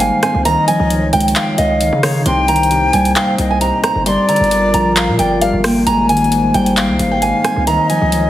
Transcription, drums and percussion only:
0.00 closed hi-hat
0.23 cross-stick, closed hi-hat
0.45 closed hi-hat
0.68 closed hi-hat
0.90 closed hi-hat
1.13 closed hi-hat
1.20 closed hi-hat
1.28 closed hi-hat
1.36 clap, closed hi-hat
1.58 closed hi-hat
1.81 closed hi-hat
2.03 cross-stick, open hi-hat
2.26 closed hi-hat
2.48 closed hi-hat
2.56 closed hi-hat
2.63 closed hi-hat
2.71 closed hi-hat
2.93 closed hi-hat
3.05 closed hi-hat
3.16 clap, closed hi-hat
3.38 closed hi-hat
3.61 closed hi-hat
3.84 cross-stick, closed hi-hat
4.06 closed hi-hat
4.29 closed hi-hat
4.36 closed hi-hat
4.44 closed hi-hat
4.51 closed hi-hat
4.74 closed hi-hat
4.96 clap, closed hi-hat
5.19 closed hi-hat
5.42 closed hi-hat
5.64 cross-stick, open hi-hat
5.87 closed hi-hat
6.09 closed hi-hat
6.17 closed hi-hat
6.24 closed hi-hat
6.32 closed hi-hat
6.54 closed hi-hat
6.66 closed hi-hat
6.77 clap, closed hi-hat
6.99 closed hi-hat
7.22 closed hi-hat
7.44 cross-stick, closed hi-hat
7.67 closed hi-hat
7.90 closed hi-hat
8.12 closed hi-hat

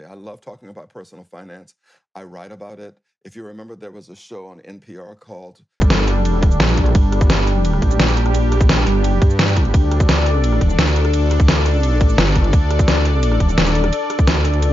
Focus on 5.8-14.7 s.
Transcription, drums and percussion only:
5.82 kick, closed hi-hat, cabasa
5.90 snare, closed hi-hat, ride bell, cabasa
5.99 cross-stick
6.08 closed hi-hat, ride bell, cabasa
6.25 closed hi-hat, ride bell, cabasa
6.43 kick, closed hi-hat, ride bell, cabasa
6.51 cabasa
6.60 snare, closed hi-hat, ride bell
6.69 cabasa
6.77 kick, closed hi-hat, ride bell
6.86 closed hi-hat
6.95 kick, closed hi-hat, ride bell, cabasa
7.12 cross-stick, closed hi-hat, ride bell
7.21 kick, closed hi-hat, cabasa
7.30 snare, closed hi-hat, ride bell, cabasa
7.39 cross-stick
7.47 closed hi-hat, ride bell, cabasa
7.65 closed hi-hat, ride bell, cabasa
7.73 cross-stick
7.82 kick, closed hi-hat, ride bell
7.91 cabasa
8.00 snare, closed hi-hat, ride bell
8.08 cabasa
8.17 closed hi-hat, ride bell
8.26 cross-stick, closed hi-hat
8.34 closed hi-hat, ride bell, cabasa
8.52 cross-stick, closed hi-hat, ride bell, cabasa
8.61 kick, closed hi-hat, cabasa
8.69 snare, closed hi-hat, ride bell, cabasa
8.78 cross-stick
8.87 closed hi-hat, ride bell, cabasa
9.04 closed hi-hat, ride bell, cabasa
9.22 kick, closed hi-hat, ride bell, cabasa
9.30 cabasa
9.39 snare, closed hi-hat, ride bell
9.48 cabasa
9.57 kick, closed hi-hat, ride bell
9.65 closed hi-hat
9.74 kick, closed hi-hat, ride bell, cabasa
9.91 cross-stick, closed hi-hat, ride bell
10.00 kick, closed hi-hat, cabasa
10.09 snare, closed hi-hat, ride bell, cabasa
10.18 cross-stick
10.26 closed hi-hat, ride bell, cabasa
10.44 closed hi-hat, ride bell, cabasa
10.52 cross-stick
10.61 kick, closed hi-hat, ride bell
10.70 cabasa
10.79 snare, closed hi-hat, ride bell
10.87 cabasa
10.96 closed hi-hat, ride bell
11.05 cross-stick, closed hi-hat
11.14 closed hi-hat, ride bell, cabasa
11.31 cross-stick, closed hi-hat, ride bell, cabasa
11.40 kick, closed hi-hat, cabasa
11.48 snare, closed hi-hat, ride bell, cabasa
11.57 cross-stick
11.66 closed hi-hat, ride bell, cabasa
11.83 closed hi-hat, ride bell, cabasa
12.01 kick, closed hi-hat, ride bell, cabasa
12.09 cabasa
12.18 snare, closed hi-hat, ride bell
12.27 cabasa
12.36 kick, closed hi-hat, ride bell
12.44 closed hi-hat
12.53 kick, closed hi-hat, ride bell, cabasa
12.71 cross-stick, closed hi-hat, ride bell
12.79 kick, closed hi-hat, cabasa
12.88 snare, closed hi-hat, ride bell, cabasa
12.97 cross-stick
13.05 closed hi-hat, ride bell, cabasa
13.23 closed hi-hat, ride bell, cabasa
13.32 cross-stick
13.40 kick, closed hi-hat, ride bell
13.49 cabasa
13.58 snare, closed hi-hat, ride bell
13.66 cabasa
13.75 closed hi-hat, ride bell
13.84 cross-stick, closed hi-hat
13.93 closed hi-hat, ride bell, cabasa
14.10 cross-stick, closed hi-hat, ride bell, cabasa
14.19 kick, closed hi-hat, cabasa
14.27 snare, closed hi-hat, ride bell, cabasa
14.36 cross-stick
14.45 closed hi-hat, ride bell, cabasa
14.54 closed hi-hat
14.62 closed hi-hat, ride bell, cabasa

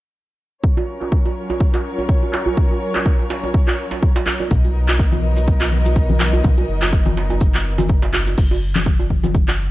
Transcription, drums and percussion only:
0.64 kick
0.77 djembe tone
1.01 clap, djembe tone
1.12 kick
1.26 djembe tone
1.50 djembe tone
1.60 kick
1.74 clap, djembe slap, djembe tone
1.99 djembe tone
2.09 kick
2.23 djembe tone
2.33 clap, djembe slap
2.46 djembe tone, djembe bass
2.57 kick
2.71 djembe tone
2.94 clap, djembe slap, djembe tone
3.06 kick
3.19 djembe tone
3.30 djembe slap
3.44 djembe tone
3.54 kick
3.68 clap, djembe tone
3.91 djembe slap, djembe tone
4.03 kick
4.16 djembe slap, djembe tone
4.26 clap, djembe bass
4.40 djembe tone
4.51 kick, low conga, maracas
4.64 djembe tone, maracas
4.88 clap, djembe tone, maracas
4.99 kick, maracas
5.12 high conga, djembe tone, maracas
5.37 djembe tone, maracas
5.47 kick, maracas
5.60 clap, djembe slap, djembe tone, maracas
5.72 high conga
5.85 djembe tone, maracas
5.95 kick, maracas
6.09 djembe tone, high conga, maracas
6.20 clap, djembe slap
6.33 djembe tone, djembe bass, maracas
6.43 kick, high conga, low conga, maracas
6.57 djembe tone, maracas
6.81 clap, djembe slap, djembe tone, maracas
6.92 kick, maracas
7.06 djembe tone, high conga, maracas
7.17 djembe slap
7.30 djembe tone, maracas
7.40 kick, maracas
7.54 clap, djembe tone, maracas
7.78 djembe slap, djembe tone, high conga, maracas
7.88 kick, maracas
8.02 djembe slap, djembe tone, maracas
8.14 clap, djembe bass
8.27 djembe tone, maracas
8.38 kick, crash, maracas
8.51 djembe tone, maracas
8.75 clap, high conga, djembe tone, maracas
8.86 kick, maracas
8.99 djembe tone, maracas
9.10 kick, high conga
9.23 djembe tone, high conga, maracas
9.34 kick, maracas
9.48 clap, djembe slap, djembe tone, maracas

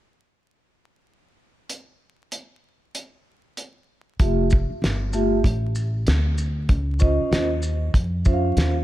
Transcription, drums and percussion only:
1.70 closed hi-hat
2.32 closed hi-hat
2.95 closed hi-hat
3.57 closed hi-hat
4.19 kick, closed hi-hat
4.50 kick, shaker
4.84 snare, closed hi-hat
5.13 shaker
5.44 kick, closed hi-hat
5.75 shaker
6.07 snare, closed hi-hat
6.38 shaker
6.69 kick, closed hi-hat
7.00 kick, shaker
7.33 snare, closed hi-hat
7.62 shaker
7.94 kick, closed hi-hat
8.25 kick, shaker
8.57 snare, closed hi-hat

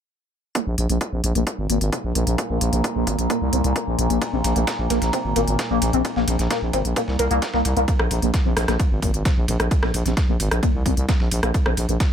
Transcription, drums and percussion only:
0.55 kick, closed hi-hat
0.78 closed hi-hat
0.89 closed hi-hat
1.01 kick, closed hi-hat
1.24 closed hi-hat
1.35 closed hi-hat
1.47 kick, closed hi-hat
1.70 closed hi-hat
1.81 closed hi-hat
1.92 kick, closed hi-hat
2.15 closed hi-hat
2.27 closed hi-hat
2.38 kick, closed hi-hat
2.61 closed hi-hat
2.73 closed hi-hat
2.84 kick, closed hi-hat
3.07 kick, closed hi-hat
3.19 closed hi-hat
3.30 kick, closed hi-hat
3.53 closed hi-hat
3.64 closed hi-hat
3.76 kick, closed hi-hat
3.99 closed hi-hat
4.10 closed hi-hat
4.22 kick, closed hi-hat, ride
4.44 closed hi-hat, ride
4.56 closed hi-hat
4.67 kick, snare, closed hi-hat, ride
4.90 snare, closed hi-hat, ride
5.02 snare, closed hi-hat
5.13 kick, closed hi-hat, ride
5.36 closed hi-hat, ride
5.47 closed hi-hat
5.59 kick, snare, closed hi-hat, ride
5.82 closed hi-hat, ride
5.93 closed hi-hat
6.05 kick, closed hi-hat, ride
6.16 snare
6.28 closed hi-hat, ride
6.39 snare, closed hi-hat
6.50 kick, snare, closed hi-hat, ride
6.73 kick, closed hi-hat, ride
6.85 closed hi-hat
6.96 kick, closed hi-hat, ride
7.08 snare
7.19 closed hi-hat, ride
7.31 closed hi-hat
7.42 kick, snare, closed hi-hat, ride
7.54 snare
7.65 closed hi-hat, ride
7.77 closed hi-hat
7.88 kick, closed hi-hat, ride
7.99 cross-stick
8.11 open hi-hat, ride
8.22 closed hi-hat
8.34 kick, snare, closed hi-hat, ride
8.57 cross-stick, snare, open hi-hat, ride
8.68 cross-stick, snare, closed hi-hat
8.80 kick, closed hi-hat, ride
9.02 kick, open hi-hat, ride
9.14 closed hi-hat
9.25 kick, snare, closed hi-hat, ride
9.48 open hi-hat, ride
9.60 cross-stick, closed hi-hat
9.71 kick, closed hi-hat, ride
9.83 cross-stick, snare
9.94 open hi-hat, ride
10.06 snare, closed hi-hat
10.17 kick, snare, closed hi-hat, ride
10.40 open hi-hat, ride
10.51 cross-stick, closed hi-hat
10.63 kick, closed hi-hat, ride
10.86 kick, open hi-hat, ride
10.97 closed hi-hat
11.09 kick, snare, closed hi-hat, ride
11.20 snare
11.31 open hi-hat, ride
11.43 cross-stick, closed hi-hat
11.54 kick, closed hi-hat, ride
11.66 cross-stick
11.77 open hi-hat, ride
11.89 closed hi-hat
12.00 kick, snare, closed hi-hat, ride

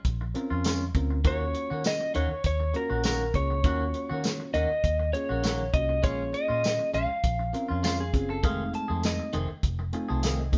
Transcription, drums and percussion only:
0.05 kick, closed hi-hat
0.35 closed hi-hat
0.64 snare, closed hi-hat, tambourine
0.95 kick, closed hi-hat
1.24 kick, closed hi-hat
1.54 closed hi-hat
1.84 snare, closed hi-hat, tambourine
2.14 closed hi-hat
2.44 kick, closed hi-hat
2.74 closed hi-hat
3.04 snare, closed hi-hat, tambourine
3.34 kick, closed hi-hat
3.64 kick, closed hi-hat
3.94 closed hi-hat
4.24 snare, closed hi-hat, tambourine
4.54 closed hi-hat
4.84 kick, closed hi-hat
5.14 closed hi-hat
5.44 snare, closed hi-hat, tambourine
5.74 kick, closed hi-hat
6.03 kick, closed hi-hat
6.34 closed hi-hat
6.64 snare, closed hi-hat, tambourine
6.94 closed hi-hat
7.24 kick, closed hi-hat
7.54 closed hi-hat
7.84 snare, closed hi-hat, tambourine
8.14 kick, closed hi-hat
8.44 kick, closed hi-hat
8.74 closed hi-hat
9.03 snare, closed hi-hat, tambourine
9.33 closed hi-hat
9.63 kick, closed hi-hat
9.93 closed hi-hat
10.23 snare, closed hi-hat, tambourine
10.53 kick, closed hi-hat

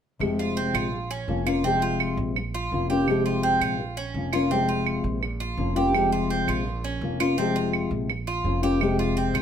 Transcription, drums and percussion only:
0.21 claves
0.75 claves
1.47 claves
2.00 claves
2.36 claves
3.08 claves
3.61 claves
4.33 claves
4.86 claves
5.23 claves
5.94 claves
6.48 claves
7.20 claves
7.73 claves
8.10 claves
8.81 claves
9.35 claves

